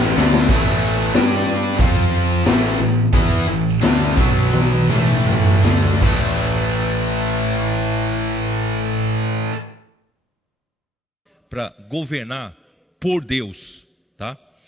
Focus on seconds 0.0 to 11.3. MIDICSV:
0, 0, Header, 1, 4, 480
1, 0, Start_track
1, 0, Key_signature, 0, "minor"
1, 0, Tempo, 654308
1, 360, Time_signature, 4, 2, 24, 8
1, 1805, Tempo, 692841
1, 3245, Tempo, 742574
1, 4205, Tempo, 768246
1, 7472, End_track
2, 0, Start_track
2, 0, Title_t, "Distorted electric guitar"
2, 0, Program_c, 0, 30
2, 0, Note_on_c, 0, 45, 85
2, 0, Note_on_c, 0, 52, 81
2, 0, Note_on_c, 0, 57, 93
2, 114, Note_off_c, 0, 45, 0
2, 116, Note_off_c, 0, 57, 0
2, 117, Note_off_c, 0, 52, 0
2, 121, Note_on_c, 0, 50, 88
2, 125, Note_on_c, 0, 57, 97
2, 128, Note_on_c, 0, 62, 108
2, 352, Note_off_c, 0, 50, 0
2, 354, Note_off_c, 0, 57, 0
2, 356, Note_off_c, 0, 62, 0
2, 362, Note_on_c, 0, 45, 92
2, 366, Note_on_c, 0, 52, 98
2, 367, Note_on_c, 0, 57, 109
2, 830, Note_off_c, 0, 45, 0
2, 831, Note_off_c, 0, 52, 0
2, 832, Note_off_c, 0, 57, 0
2, 838, Note_on_c, 0, 55, 84
2, 841, Note_on_c, 0, 62, 98
2, 846, Note_on_c, 0, 67, 100
2, 1310, Note_off_c, 0, 55, 0
2, 1311, Note_off_c, 0, 62, 0
2, 1312, Note_on_c, 0, 53, 92
2, 1314, Note_off_c, 0, 67, 0
2, 1320, Note_on_c, 0, 60, 83
2, 1321, Note_on_c, 0, 65, 99
2, 1794, Note_off_c, 0, 53, 0
2, 1797, Note_on_c, 0, 45, 97
2, 1799, Note_off_c, 0, 60, 0
2, 1799, Note_off_c, 0, 65, 0
2, 1802, Note_on_c, 0, 52, 94
2, 1807, Note_on_c, 0, 57, 103
2, 2022, Note_off_c, 0, 52, 0
2, 2023, Note_off_c, 0, 45, 0
2, 2031, Note_on_c, 0, 45, 64
2, 2031, Note_on_c, 0, 52, 75
2, 2032, Note_off_c, 0, 57, 0
2, 2222, Note_off_c, 0, 52, 0
2, 2223, Note_off_c, 0, 45, 0
2, 2271, Note_on_c, 0, 52, 90
2, 2274, Note_on_c, 0, 59, 98
2, 2279, Note_on_c, 0, 64, 101
2, 2503, Note_off_c, 0, 52, 0
2, 2505, Note_off_c, 0, 59, 0
2, 2507, Note_off_c, 0, 64, 0
2, 2512, Note_on_c, 0, 45, 57
2, 2515, Note_on_c, 0, 52, 69
2, 2705, Note_off_c, 0, 45, 0
2, 2706, Note_off_c, 0, 52, 0
2, 2739, Note_on_c, 0, 50, 94
2, 2746, Note_on_c, 0, 57, 94
2, 2747, Note_on_c, 0, 62, 107
2, 2988, Note_off_c, 0, 50, 0
2, 2988, Note_on_c, 0, 47, 86
2, 2989, Note_off_c, 0, 57, 0
2, 2989, Note_on_c, 0, 54, 84
2, 2997, Note_off_c, 0, 62, 0
2, 2997, Note_on_c, 0, 59, 84
2, 3468, Note_off_c, 0, 47, 0
2, 3468, Note_off_c, 0, 54, 0
2, 3472, Note_off_c, 0, 59, 0
2, 3474, Note_on_c, 0, 45, 78
2, 3477, Note_on_c, 0, 52, 83
2, 3482, Note_on_c, 0, 57, 90
2, 3943, Note_off_c, 0, 45, 0
2, 3944, Note_off_c, 0, 57, 0
2, 3946, Note_on_c, 0, 50, 87
2, 3949, Note_off_c, 0, 52, 0
2, 3952, Note_on_c, 0, 57, 99
2, 3953, Note_on_c, 0, 62, 92
2, 4190, Note_off_c, 0, 50, 0
2, 4192, Note_on_c, 0, 45, 81
2, 4194, Note_off_c, 0, 57, 0
2, 4194, Note_off_c, 0, 62, 0
2, 4205, Note_on_c, 0, 52, 89
2, 4216, Note_on_c, 0, 57, 92
2, 6380, Note_off_c, 0, 45, 0
2, 6392, Note_off_c, 0, 52, 0
2, 6403, Note_off_c, 0, 57, 0
2, 7472, End_track
3, 0, Start_track
3, 0, Title_t, "Picked electric bass"
3, 0, Program_c, 1, 34
3, 0, Note_on_c, 1, 33, 97
3, 94, Note_off_c, 1, 33, 0
3, 127, Note_on_c, 1, 38, 92
3, 346, Note_off_c, 1, 38, 0
3, 360, Note_on_c, 1, 33, 99
3, 806, Note_off_c, 1, 33, 0
3, 840, Note_on_c, 1, 43, 82
3, 1289, Note_off_c, 1, 43, 0
3, 1317, Note_on_c, 1, 41, 90
3, 1775, Note_off_c, 1, 41, 0
3, 1807, Note_on_c, 1, 33, 89
3, 2023, Note_off_c, 1, 33, 0
3, 2040, Note_on_c, 1, 33, 74
3, 2258, Note_off_c, 1, 33, 0
3, 2270, Note_on_c, 1, 40, 87
3, 2493, Note_off_c, 1, 40, 0
3, 2512, Note_on_c, 1, 33, 71
3, 2736, Note_off_c, 1, 33, 0
3, 2752, Note_on_c, 1, 38, 84
3, 2979, Note_off_c, 1, 38, 0
3, 2995, Note_on_c, 1, 35, 84
3, 3452, Note_off_c, 1, 35, 0
3, 3473, Note_on_c, 1, 33, 85
3, 3930, Note_off_c, 1, 33, 0
3, 3953, Note_on_c, 1, 38, 84
3, 4184, Note_off_c, 1, 38, 0
3, 4201, Note_on_c, 1, 33, 83
3, 6164, Note_off_c, 1, 33, 0
3, 7472, End_track
4, 0, Start_track
4, 0, Title_t, "Drums"
4, 129, Note_on_c, 9, 38, 67
4, 202, Note_off_c, 9, 38, 0
4, 242, Note_on_c, 9, 38, 92
4, 316, Note_off_c, 9, 38, 0
4, 356, Note_on_c, 9, 49, 93
4, 359, Note_on_c, 9, 36, 97
4, 429, Note_off_c, 9, 49, 0
4, 432, Note_off_c, 9, 36, 0
4, 836, Note_on_c, 9, 46, 51
4, 842, Note_on_c, 9, 38, 117
4, 909, Note_off_c, 9, 46, 0
4, 916, Note_off_c, 9, 38, 0
4, 1314, Note_on_c, 9, 36, 109
4, 1315, Note_on_c, 9, 46, 54
4, 1388, Note_off_c, 9, 36, 0
4, 1389, Note_off_c, 9, 46, 0
4, 1800, Note_on_c, 9, 46, 46
4, 1806, Note_on_c, 9, 38, 108
4, 1869, Note_off_c, 9, 46, 0
4, 1875, Note_off_c, 9, 38, 0
4, 2269, Note_on_c, 9, 36, 103
4, 2270, Note_on_c, 9, 46, 47
4, 2338, Note_off_c, 9, 36, 0
4, 2339, Note_off_c, 9, 46, 0
4, 2747, Note_on_c, 9, 46, 48
4, 2754, Note_on_c, 9, 38, 101
4, 2817, Note_off_c, 9, 46, 0
4, 2823, Note_off_c, 9, 38, 0
4, 2992, Note_on_c, 9, 36, 105
4, 3061, Note_off_c, 9, 36, 0
4, 3240, Note_on_c, 9, 48, 61
4, 3305, Note_off_c, 9, 48, 0
4, 3475, Note_on_c, 9, 47, 69
4, 3540, Note_off_c, 9, 47, 0
4, 3711, Note_on_c, 9, 45, 69
4, 3776, Note_off_c, 9, 45, 0
4, 3832, Note_on_c, 9, 45, 73
4, 3897, Note_off_c, 9, 45, 0
4, 3960, Note_on_c, 9, 38, 85
4, 4025, Note_off_c, 9, 38, 0
4, 4077, Note_on_c, 9, 43, 75
4, 4142, Note_off_c, 9, 43, 0
4, 4199, Note_on_c, 9, 36, 92
4, 4203, Note_on_c, 9, 49, 80
4, 4262, Note_off_c, 9, 36, 0
4, 4266, Note_off_c, 9, 49, 0
4, 7472, End_track
0, 0, End_of_file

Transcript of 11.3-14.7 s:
para governar por Deus, tá?